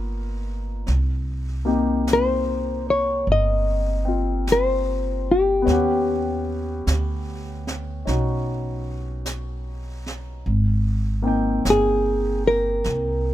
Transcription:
0.00 0.83 G1 medium
0.00 0.86 A#3 soft
0.00 0.87 B3 soft
0.00 0.87 D#4 soft
0.00 0.87 F4 medium
0.87 3.24 C2 medium
0.87 brush sweep soft
0.87 snare soft
1.65 5.66 C3 soft
1.65 5.66 A#3 soft
1.65 5.67 D#4 soft
1.65 5.67 G4 soft
2.07 brush sweep soft
2.07 snare soft
2.07 hi-hat pedal soft
2.13 2.90 C5 medium
2.90 3.31 C#5 medium
3.27 5.63 G1 medium
3.27 brush sweep soft
3.32 4.52 D#5 medium
4.05 5.66 C4 soft
4.05 5.68 F4 soft
4.47 brush sweep soft
4.47 snare soft
4.47 hi-hat pedal soft
4.52 5.31 C5 medium
5.31 7.64 G4 medium
5.62 10.42 B3 soft
5.62 8.04 C#4 soft
5.67 6.82 D#2 medium
5.67 10.46 F#5 soft
5.67 brush sweep soft
5.67 snare soft
5.73 10.48 G4 medium
6.87 8.02 D2 medium
6.87 brush sweep soft
6.87 snare soft
6.87 hi-hat pedal soft
7.67 snare soft
8.05 10.41 B1 medium
8.05 10.45 C#4 soft
8.05 10.45 D#4 soft
8.05 10.46 F#4 soft
8.05 brush sweep soft
8.05 snare soft
9.26 brush sweep soft
9.26 snare soft
9.26 hi-hat pedal soft
10.06 snare soft
10.46 11.61 G#1 medium
10.46 brush sweep soft
11.22 13.34 A#3 soft
11.22 13.34 C4 soft
11.22 13.34 D#4 soft
11.27 13.34 G5 medium
11.65 12.80 G1 medium
11.65 brush sweep soft
11.65 snare soft
11.65 hi-hat pedal soft
11.70 12.47 G#4 medium
12.47 13.34 A#4 medium
12.84 13.34 C2 medium
12.84 brush sweep soft
12.84 snare soft

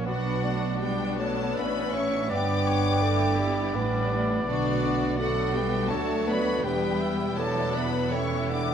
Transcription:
0.06 1.57 B1 medium
0.06 1.57 B2 medium
0.06 0.76 F#3 medium
0.06 0.45 B3 medium
0.06 0.44 B3 soft
0.06 0.81 D4 medium
0.06 0.79 D4 soft
0.06 2.27 F#4 medium
0.06 0.77 F#4 medium
0.06 0.77 B4 medium
0.06 1.28 D5 medium
0.06 0.77 F#5 medium
0.44 0.81 A3 medium
0.44 1.31 D4 medium
0.80 1.18 G3 medium
0.80 2.29 B3 medium
0.80 1.56 D4 medium
0.80 2.29 D4 soft
0.80 1.22 G4 medium
0.80 1.18 B4 medium
0.80 1.18 G5 medium
1.18 1.56 A3 medium
1.18 1.61 A4 medium
1.18 1.57 C#5 medium
1.18 1.56 A5 medium
1.55 2.30 A1 medium
1.55 2.29 A2 medium
1.55 1.93 B3 medium
1.55 2.31 C#4 medium
1.55 1.95 D5 medium
1.55 2.31 E5 medium
1.55 1.94 B5 medium
1.60 1.95 B4 medium
1.93 2.30 C#4 medium
1.93 2.32 C#5 medium
1.93 2.31 E5 medium
1.93 2.30 C#6 medium
2.29 3.76 G1 medium
2.29 3.76 G2 medium
2.29 3.03 B3 medium
2.29 2.66 B3 medium
2.29 4.08 D4 medium
2.29 3.02 G4 medium
2.29 2.68 D5 medium
2.29 4.12 D5 medium
2.29 4.13 G5 medium
2.29 4.09 D6 medium
2.66 3.73 B3 medium
2.66 3.04 C#5 medium
3.02 3.38 A3 medium
3.02 3.75 E4 medium
3.02 3.74 G4 medium
3.02 5.16 D5 medium
3.39 3.76 G3 medium
3.74 4.48 A1 medium
3.74 4.48 A2 medium
3.74 4.48 G3 medium
3.74 4.47 B3 medium
3.74 4.47 D4 medium
3.74 4.49 E4 medium
4.47 5.88 B1 medium
4.47 5.89 B2 medium
4.47 5.15 D3 medium
4.47 5.18 A3 medium
4.47 5.21 B3 medium
4.47 5.15 D4 medium
4.47 4.84 D4 medium
4.47 5.18 D4 medium
4.47 4.82 F#4 medium
4.47 5.15 F#4 medium
4.47 5.15 D5 medium
4.83 5.19 F#4 medium
5.17 5.55 F#3 medium
5.17 5.89 A3 medium
5.17 5.90 B3 medium
5.17 6.63 D4 medium
5.17 5.55 F#4 medium
5.17 6.63 F#4 medium
5.17 5.55 A4 medium
5.17 5.89 D5 medium
5.17 5.55 F#5 medium
5.54 5.91 G3 medium
5.54 5.88 G4 medium
5.54 5.92 B4 medium
5.54 5.91 G5 medium
5.88 6.65 D2 medium
5.88 6.65 F#3 medium
5.88 6.63 A3 medium
5.88 6.28 A3 medium
5.88 6.26 A4 medium
5.88 6.66 C#5 medium
5.88 6.27 D5 medium
5.88 6.27 A5 medium
6.27 6.65 B3 medium
6.27 6.64 B4 medium
6.27 6.65 D5 medium
6.27 6.66 B5 medium
6.64 8.74 E1 medium
6.64 8.74 E2 medium
6.64 7.38 G3 medium
6.64 7.39 G3 medium
6.64 7.37 B3 medium
6.64 7.13 B3 medium
6.64 7.02 D4 medium
6.64 7.00 E4 medium
6.64 7.41 G4 medium
6.64 7.02 B4 medium
6.64 7.39 B4 medium
6.64 7.37 G5 medium
7.01 8.12 E4 medium
7.01 7.38 E5 medium
7.37 8.12 F#3 medium
7.37 7.76 A3 medium
7.37 8.09 B3 medium
7.37 8.12 D4 medium
7.37 8.11 A4 medium
7.37 7.76 A4 medium
7.37 7.75 C#5 medium
7.37 7.86 D5 medium
7.37 7.75 A5 medium
7.74 8.12 B3 medium
7.74 8.13 B4 medium
7.74 8.13 D5 medium
7.74 8.13 B5 medium
8.11 8.74 E3 medium
8.11 8.74 A3 medium
8.11 8.50 C#4 medium
8.11 8.74 E4 medium
8.11 8.74 G4 medium
8.11 8.51 C#5 medium
8.11 8.74 E5 soft
8.11 8.50 E5 medium
8.11 8.49 C#6 medium
8.49 8.74 D4 medium
8.49 8.74 D5 medium
8.49 8.74 F#5 medium
8.49 8.74 D6 medium

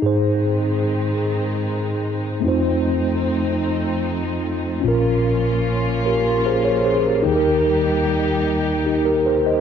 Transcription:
0.00 2.40 G#2 soft
0.00 2.41 D#3 soft
0.00 2.40 G#3 soft
0.00 2.40 C4 soft
0.00 2.38 D#4 soft
0.00 2.40 D#4 soft
0.00 2.40 G#4 soft
0.06 2.42 C5 medium
2.40 4.81 F2 soft
2.40 7.21 F3 medium
2.40 4.79 A3 soft
2.40 4.82 A3 soft
2.40 4.80 C4 soft
2.40 4.82 C4 soft
2.40 4.82 D#4 medium
2.40 4.81 D#4 soft
2.46 4.82 F4 soft
2.46 4.83 C5 soft
4.81 7.21 A#1 medium
4.81 7.21 A#2 soft
4.81 9.60 A#3 soft
4.81 7.19 C#4 soft
4.81 7.22 C#4 soft
4.81 7.22 F4 medium
4.81 7.21 F4 soft
4.88 6.04 A#4 medium
6.06 6.44 G4 soft
6.06 6.43 A#4 soft
6.46 6.65 G#4 soft
6.46 6.64 C5 soft
6.65 6.85 A#4 soft
6.65 6.84 C#5 soft
6.85 7.04 G#4 soft
6.85 7.04 C5 soft
7.06 7.25 G4 soft
7.06 7.35 A#4 soft
7.22 9.60 D#2 medium
7.22 9.60 D#3 soft
7.22 9.60 G3 medium
7.22 8.80 D#4 medium
7.22 9.60 D#4 soft
7.22 9.60 G4 medium
7.22 8.82 G4 soft
7.29 7.34 G#4 soft
7.36 8.87 A#4 medium
8.86 9.04 D#4 soft
8.86 9.04 G4 soft
9.05 9.24 G4 soft
9.05 9.24 A#4 medium
9.26 9.45 C5 soft
9.46 9.60 C5 soft
9.46 9.60 D#5 soft

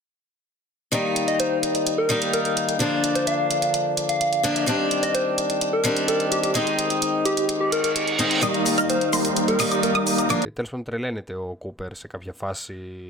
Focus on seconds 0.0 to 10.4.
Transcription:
0.92 2.07 D#3 medium
0.92 2.07 G3 medium
0.92 2.07 A#3 medium
0.92 2.08 D#4 medium
0.92 closed hi-hat medium
1.16 closed hi-hat medium
1.28 1.37 D#5 medium
1.28 closed hi-hat soft
1.40 1.58 C5 medium
1.40 closed hi-hat medium
1.63 closed hi-hat medium
1.75 closed hi-hat soft
1.87 closed hi-hat medium
1.98 2.16 A#4 medium
2.09 2.77 D#3 medium
2.09 2.77 G3 medium
2.09 2.78 A#3 medium
2.09 2.78 D#4 medium
2.09 closed hi-hat medium
2.22 closed hi-hat soft
2.33 2.41 A#4 medium
2.33 closed hi-hat medium
2.45 2.53 A#4 medium
2.45 closed hi-hat soft
2.57 closed hi-hat medium
2.69 closed hi-hat medium
2.79 4.41 D3 medium
2.79 4.41 F3 medium
2.79 4.42 A#3 medium
2.79 4.42 D4 medium
2.79 closed hi-hat medium
3.04 closed hi-hat medium
3.15 3.25 C5 medium
3.15 closed hi-hat soft
3.27 3.74 F5 medium
3.27 closed hi-hat medium
3.51 closed hi-hat medium
3.62 closed hi-hat soft
3.74 closed hi-hat medium
3.97 closed hi-hat medium
4.09 4.72 F5 medium
4.09 closed hi-hat soft
4.21 closed hi-hat medium
4.33 closed hi-hat soft
4.43 4.64 D3 medium
4.43 4.64 F3 medium
4.43 4.64 A#3 medium
4.43 4.64 D4 loud
4.43 closed hi-hat medium
4.56 closed hi-hat soft
4.66 5.81 D#3 medium
4.66 5.82 G3 medium
4.66 5.82 C4 medium
4.66 5.83 D4 medium
4.66 closed hi-hat medium
4.91 closed hi-hat medium
5.03 5.12 D#5 medium
5.03 closed hi-hat soft
5.14 5.33 C5 medium
5.14 closed hi-hat medium
5.38 closed hi-hat medium
5.50 closed hi-hat soft
5.61 closed hi-hat medium
5.73 5.91 A#4 medium
5.84 6.52 D#3 medium
5.84 6.52 G3 medium
5.84 6.53 C4 medium
5.84 6.53 D4 medium
5.84 closed hi-hat medium
5.96 closed hi-hat soft
6.08 6.27 A#4 medium
6.08 closed hi-hat medium
6.20 closed hi-hat soft
6.32 6.39 G4 medium
6.32 closed hi-hat medium
6.43 6.51 G4 medium
6.43 closed hi-hat soft
6.54 8.16 D#3 medium
6.54 8.16 G#3 medium
6.54 8.17 C4 medium
6.54 8.17 D#4 medium
6.54 closed hi-hat medium
6.67 closed hi-hat soft
6.79 closed hi-hat medium
6.90 closed hi-hat soft
7.02 closed hi-hat medium
7.25 7.44 G4 medium
7.25 closed hi-hat medium
7.37 closed hi-hat soft
7.49 closed hi-hat medium
7.49 reverse cymbal medium
7.61 7.70 G4 medium
7.72 7.80 A#4 medium
7.72 closed hi-hat medium
7.84 7.92 A#4 medium
7.84 closed hi-hat soft
7.96 closed hi-hat medium
8.07 closed hi-hat soft
8.19 8.40 D#3 medium
8.19 8.40 G#3 medium
8.19 8.40 C4 medium
8.19 8.40 D#4 medium
8.19 closed hi-hat medium
8.31 closed hi-hat soft
8.41 9.56 D#3 medium
8.41 9.57 G3 medium
8.41 8.75 G3 medium
8.41 8.75 A#3 medium
8.41 9.57 A#3 medium
8.41 8.75 D#4 medium
8.41 9.58 D#4 medium
8.41 8.75 A#4 medium
8.41 8.75 D#5 medium
8.41 8.75 D#6 medium
8.41 closed hi-hat medium
8.41 riser medium
8.41 cabasa soft
8.54 closed hi-hat soft
8.66 open hi-hat medium
8.66 cabasa medium
8.78 8.97 G3 medium
8.78 8.97 D#4 medium
8.78 8.87 D#5 medium
8.78 8.97 F6 medium
8.78 closed hi-hat soft
8.78 cabasa soft
8.90 9.08 C5 medium
8.90 closed hi-hat medium
8.90 cabasa soft
9.01 closed hi-hat soft
9.13 9.57 G3 medium
9.13 9.57 A#3 medium
9.13 9.57 D#4 medium
9.13 9.57 A#4 medium
9.13 9.57 C5 medium
9.13 9.57 C6 medium
9.13 open hi-hat medium
9.13 cabasa medium
9.25 closed hi-hat soft
9.25 cabasa soft
9.36 closed hi-hat medium
9.36 cabasa soft
9.48 9.66 A#4 medium
9.48 closed hi-hat soft
9.59 10.27 D#3 medium
9.59 10.27 G3 medium
9.59 9.92 G3 medium
9.59 9.92 A#3 medium
9.59 10.28 A#3 medium
9.59 9.92 D#4 medium
9.59 10.28 D#4 loud
9.59 9.92 A#4 medium
9.59 9.92 D#5 medium
9.59 9.92 D#6 medium
9.59 open hi-hat medium
9.59 cabasa medium
9.72 closed hi-hat soft
9.72 cabasa soft
9.72 high woodblock medium
9.83 9.91 A#4 medium
9.83 closed hi-hat medium
9.83 cabasa soft
9.95 10.27 G3 medium
9.95 10.27 A#3 medium
9.95 10.27 D#4 medium
9.95 10.03 A#4 medium
9.95 10.27 A#4 medium
9.95 10.27 D#5 loud
9.95 10.27 D#6 loud
9.95 closed hi-hat soft
9.95 high woodblock medium
10.07 open hi-hat medium
10.07 cabasa medium
10.18 closed hi-hat medium
10.18 cabasa soft
10.18 high woodblock medium
10.29 10.45 D3 medium
10.29 10.45 F3 medium
10.29 10.45 A#3 medium
10.29 10.45 D4 medium
10.29 10.45 A#4 medium
10.29 10.45 D5 medium
10.29 10.45 D6 medium
10.29 closed hi-hat medium
10.29 cabasa soft
10.42 closed hi-hat soft

